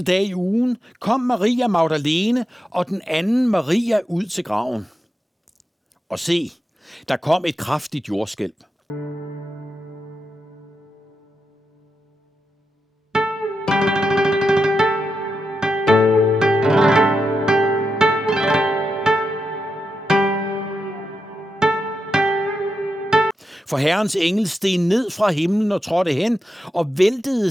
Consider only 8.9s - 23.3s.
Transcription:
8.90 10.34 D3 soft
8.90 12.52 D4 medium
8.90 9.31 E4 medium
13.15 13.48 A4 soft
13.48 13.71 G4 soft
13.68 16.95 G3 soft
13.68 13.81 G4 medium
13.81 13.87 G4 soft
13.87 13.95 G4 soft
13.95 14.02 G4 soft
14.02 14.10 G4 soft
14.10 14.17 G4 soft
14.17 14.24 G4 soft
14.25 14.32 G4 soft
14.32 14.41 G4 soft
14.41 14.48 G4 soft
14.49 14.56 G4 soft
14.57 14.63 G4 soft
14.64 15.62 G4 soft
14.79 15.87 A4 medium
15.62 16.21 G4 medium
15.87 19.05 A2 soft
15.87 16.21 A4 medium
16.21 16.41 G4 medium
16.41 16.91 G4 medium
16.62 16.90 C3 soft
16.62 16.87 D3 soft
16.70 16.90 E3 soft
16.70 17.02 G3 soft
16.77 19.66 A3 soft
16.81 19.41 C4 soft
16.81 19.26 D4 soft
16.88 19.14 E4 soft
16.88 17.48 G4 soft
16.96 18.00 A4 medium
17.48 18.33 G4 medium
18.01 18.33 A4 medium
18.28 19.58 A5 soft
18.28 19.42 C6 soft
18.33 18.50 G4 medium
18.33 19.71 G5 soft
18.40 20.03 D5 soft
18.40 19.89 E5 soft
18.47 19.06 A4 soft
18.47 20.19 C5 soft
18.54 20.09 G4 medium
19.06 20.96 A4 medium
20.10 23.13 G3 soft
20.10 20.83 G4 medium
20.83 20.96 F#4 medium
20.96 21.08 F4 medium
21.08 22.13 E4 medium
21.62 23.12 A4 medium
22.14 23.31 G4 medium
23.13 23.31 A4 medium

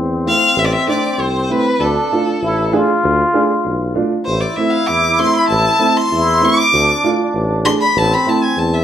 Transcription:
0.00 0.32 E2 medium
0.00 1.77 C4 medium
0.25 0.41 A3 medium
0.25 0.42 C4 medium
0.25 0.42 E4 medium
0.25 0.60 F5 loud
0.56 0.75 A1 loud
0.56 0.66 E5 loud
0.65 0.74 D5 medium
0.72 0.88 E5 loud
0.87 1.03 A3 medium
0.87 1.03 C4 medium
0.87 1.03 D4 medium
0.87 1.23 D5 medium
1.18 1.55 C2 medium
1.18 1.52 C5 medium
1.49 1.65 A3 medium
1.49 1.65 C4 medium
1.49 1.65 E4 medium
1.49 1.81 B4 loud
1.79 1.98 D2 loud
1.79 2.37 D4 medium
1.79 2.73 A4 medium
2.11 2.27 A3 medium
2.11 2.27 D4 medium
2.11 2.27 F4 medium
2.42 2.79 A1 medium
2.42 2.74 E4 loud
2.72 2.88 A3 medium
2.72 2.88 D4 medium
2.72 3.96 F4 loud
2.72 2.88 G#4 loud
3.04 3.22 D2 loud
3.33 3.49 A3 medium
3.33 3.49 D4 medium
3.33 3.50 G#4 medium
3.65 4.02 B1 medium
3.95 4.11 A3 medium
3.95 4.11 D4 medium
3.95 4.11 F4 medium
4.25 4.46 A1 loud
4.25 6.07 E4 loud
4.25 4.42 C5 medium
4.41 4.57 D5 medium
4.56 4.72 A3 medium
4.56 4.73 C4 medium
4.56 4.73 E4 medium
4.56 4.72 E5 medium
4.70 4.88 F5 medium
4.87 5.25 E2 medium
4.87 5.21 D6 loud
5.19 5.34 A3 medium
5.19 5.35 C4 medium
5.19 5.34 E4 medium
5.19 5.35 C6 loud
5.33 5.48 B5 medium
5.48 5.68 A1 loud
5.48 5.98 A5 loud
5.79 5.95 A3 medium
5.79 5.95 C4 medium
5.79 5.95 E4 medium
5.97 6.46 C6 loud
6.12 6.49 E2 medium
6.12 6.75 E4 loud
6.40 6.56 A3 medium
6.40 6.57 C4 medium
6.40 6.57 E4 medium
6.45 7.05 D6 loud
6.73 6.91 D2 loud
6.73 7.94 D4 medium
7.03 7.19 A3 medium
7.03 7.19 D4 medium
7.03 7.19 F4 medium
7.34 7.71 A1 medium
7.65 7.80 A3 medium
7.65 7.80 D4 medium
7.65 7.81 G#4 medium
7.65 7.72 C6 loud
7.81 7.99 B5 loud
7.95 8.14 A1 loud
7.95 8.83 C4 medium
7.95 8.15 A5 loud
8.14 8.30 B5 loud
8.26 8.41 A3 medium
8.26 8.42 C4 medium
8.26 8.42 E4 medium
8.26 8.45 A5 medium
8.43 8.60 G#5 medium
8.57 8.84 E2 medium
8.57 8.75 A5 medium
8.74 8.84 E5 medium

